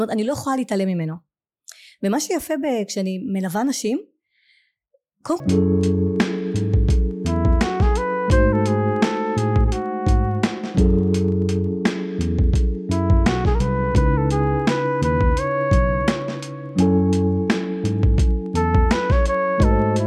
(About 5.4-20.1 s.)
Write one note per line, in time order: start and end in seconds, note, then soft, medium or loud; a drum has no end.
5.46 6.06 F#2 medium
5.46 8.25 F#3 medium
5.46 8.26 C#4 medium
5.46 8.27 E4 medium
5.46 closed hi-hat medium
5.51 8.28 G#4 medium
5.51 8.28 A4 medium
5.83 closed hi-hat medium
6.20 finger snap medium
6.20 snare loud
6.20 closed hi-hat medium
6.54 6.83 G#2 medium
6.54 closed hi-hat soft
6.74 kick medium
6.88 kick medium
6.88 closed hi-hat medium
7.25 7.54 E2 medium
7.25 7.63 E4 medium
7.25 closed hi-hat medium
7.45 kick medium
7.61 7.84 F#4 medium
7.61 finger snap medium
7.61 snare medium
7.61 closed hi-hat medium
7.80 7.99 G#4 medium
7.80 kick medium
7.80 snare soft
7.95 8.31 B4 medium
7.95 closed hi-hat medium
8.28 8.88 G#2 loud
8.28 10.72 G#3 medium
8.28 10.73 D#4 medium
8.28 10.74 F#4 medium
8.28 8.54 C5 loud
8.28 kick loud
8.28 closed hi-hat medium
8.33 10.75 A3 medium
8.33 10.76 C5 medium
8.53 8.69 A4 medium
8.66 9.04 G#4 loud
8.66 closed hi-hat medium
9.02 9.39 A4 medium
9.02 finger snap medium
9.02 snare loud
9.02 closed hi-hat medium
9.36 9.65 A2 medium
9.36 9.65 G#4 medium
9.36 closed hi-hat medium
9.56 kick medium
9.66 9.74 G#4 medium
9.72 10.78 F#4 medium
9.72 closed hi-hat medium
10.07 10.36 G#2 medium
10.07 kick medium
10.07 closed hi-hat medium
10.43 finger snap medium
10.43 snare loud
10.43 closed hi-hat medium
10.64 snare soft
10.74 11.65 F#2 loud
10.74 13.54 F#3 medium
10.74 13.55 C#4 medium
10.74 13.56 E4 medium
10.74 kick loud
10.74 closed hi-hat medium
10.79 13.57 G#4 medium
10.79 13.58 A4 medium
11.14 closed hi-hat medium
11.49 closed hi-hat medium
11.85 finger snap medium
11.85 snare loud
11.85 closed hi-hat medium
12.18 12.48 E2 medium
12.18 closed hi-hat medium
12.39 kick medium
12.53 kick medium
12.53 closed hi-hat medium
12.90 13.18 F#2 medium
12.90 13.27 E4 medium
12.90 closed hi-hat medium
13.10 kick medium
13.25 13.54 B1 medium
13.25 13.46 F#4 medium
13.25 finger snap medium
13.25 snare loud
13.25 closed hi-hat medium
13.45 13.56 G#4 medium
13.45 kick medium
13.45 snare soft
13.55 13.62 A#4 medium
13.60 13.89 C2 medium
13.60 13.95 B4 medium
13.60 closed hi-hat medium
13.93 14.53 C#2 medium
13.93 16.72 C#3 medium
13.93 16.73 C#4 medium
13.93 16.74 D#4 medium
13.93 14.19 B4 loud
13.93 kick loud
13.93 closed hi-hat medium
13.98 16.75 E4 medium
13.98 14.05 A#4 medium
14.06 16.79 B4 medium
14.17 14.31 A4 medium
14.30 14.69 G#4 loud
14.30 closed hi-hat medium
14.67 15.02 B4 medium
14.67 finger snap medium
14.67 snare loud
14.67 closed hi-hat medium
15.02 15.30 D#2 medium
15.02 15.41 B4 medium
15.02 closed hi-hat medium
15.21 kick medium
15.37 16.44 C#5 medium
15.37 closed hi-hat medium
15.71 16.01 B1 medium
15.71 kick medium
15.71 closed hi-hat medium
16.08 finger snap medium
16.08 snare medium
16.08 closed hi-hat medium
16.28 snare soft
16.42 closed hi-hat medium
16.76 17.36 F#2 loud
16.76 19.55 F#3 medium
16.76 19.55 C#4 medium
16.76 19.56 E4 medium
16.76 closed hi-hat medium
16.80 19.58 A4 medium
16.80 19.57 G#5 medium
17.13 closed hi-hat medium
17.50 finger snap medium
17.50 snare loud
17.50 closed hi-hat medium
17.84 18.13 G#2 medium
17.84 closed hi-hat soft
18.03 kick medium
18.18 kick medium
18.18 closed hi-hat medium
18.54 18.83 E2 medium
18.54 18.93 A4 loud
18.54 closed hi-hat medium
18.75 kick medium
18.91 19.13 B4 loud
18.91 finger snap medium
18.91 snare loud
18.91 closed hi-hat medium
19.10 19.26 C#5 medium
19.10 kick medium
19.10 snare soft
19.26 19.65 C#5 loud
19.26 closed hi-hat medium
19.58 20.07 G#2 loud
19.58 20.07 G#3 medium
19.58 20.07 F#4 medium
19.58 20.07 D#5 medium
19.58 kick loud
19.58 closed hi-hat medium
19.63 20.07 A3 medium
19.63 19.97 A4 loud
19.63 19.69 B4 medium
19.71 20.07 C5 medium
19.96 20.07 E4 medium
19.96 closed hi-hat medium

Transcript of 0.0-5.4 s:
אומרת אני לא יכולה להתעלם ממנו. ומה שיפה ב, כשאני מלווה נשים קודם